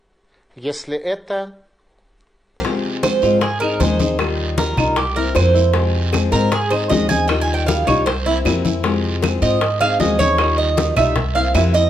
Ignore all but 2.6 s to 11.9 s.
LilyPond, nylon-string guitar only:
\new Staff \with { instrumentName = "Nylon-string guitar" } { \time 4/4 \key f \minor \tempo 4 = 155 <c f aes c' f'>4 <f aes c' f'>8 <f aes c' f'>8 r8 <c' ees' aes'>8 <ees aes c' ees' aes'>8 <c' ees' aes'>8 | <ees g ees' f'>4 <ees g ees' f'>8 <g ees' f'>8 r8 <bes c' e'>8 <c e bes c' e'>8 <bes c' e'>8 | <c f aes c' f'>4 <f aes c' f'>8 <f aes c' f'>8 r8 <c' ees' aes'>8 <ees aes c' ees' aes'>8 <c' ees' aes'>8 | <ees g ees' f'>4 <ees g ees' f'>8 <g ees' f'>8 r8 <bes c' e'>8 <c e bes c' e'>8 <bes c' e'>8 |
<c f aes c' f'>4 <f aes c' f'>8 <f aes c' f'>8 r8 <c' ees' aes'>8 <ees aes c' ees' aes'>8 <c' ees' aes'>8 | <ees g ees' f'>4 <ees g ees' f'>8 <g ees' f'>8 r8 <bes c' e'>8 <c e bes c' e'>8 <bes c' e'>8 | }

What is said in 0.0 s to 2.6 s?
если это